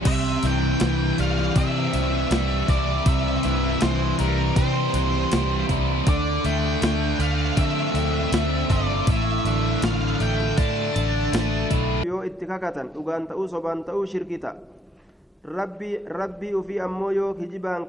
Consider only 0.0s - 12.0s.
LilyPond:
<<
  \new Staff \with { instrumentName = "Lead electric guitar" } { \time 4/4 \key c \mixolydian \tempo 4 = 80 e''8 g''4 f''8 e''4. d''8 | e''4 c''8 bes'8 c''4. r8 | d''8 g''4 f''8 e''4. d''8 | e''4 f''8 g''8 a''4. r8 | }
  \new Staff \with { instrumentName = "Overdriven electric guitar" } { \clef bass \time 4/4 \key c \mixolydian c8 e8 e8 g8 c'8 e8 g8 e'8 | c8 e8 e8 g8 c'8 e8 g8 e'8 | d8 a8 d8 a8 c'8 d8 a8 f'8 | a,8 d8 d8 a8 d'8 d8 a8 e'8 | }
  \new Staff \with { instrumentName = "Picked electric bass" } { \clef bass \time 4/4 \key c \mixolydian c,8 c,8 c,8 c,8 c8 c,8 c,8 c,8 | c,8 c,8 c,8 c,8 c8 c,8 c,8 c,8 | d,8 d,8 d,8 d,8 d8 d,8 d,8 g,,8 | a,,8 a,,8 a,,8 a,,8 a,8 a,,8 a,,8 b,,8 | }
  \new DrumStaff \with { instrumentName = "Drums" } \drummode { \time 4/4 <cymc hho bd>8 hho8 <hho sn>8 hho16 sn16 <hho bd>8 hho8 <hho sn>8 <hho bd>8 | <hho bd>8 hho8 <hho sn>8 hho8 <hho bd>8 hho8 <hho sn>8 <hho bd>8 | <hho bd>8 hho8 <hho sn>8 hho8 <hho bd>8 hho8 <hho sn>8 <hho bd>8 | <hho bd>8 hho8 <hho sn>8 hho16 sn16 <hho bd>8 hho8 <hho sn>8 <hho bd>8 | }
>>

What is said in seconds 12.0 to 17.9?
yoo itti kakatan dhugaan ta'uu sobaan ta'uu shirkii ta'a rabbii rabbii ofii ammoo yoo kijibaan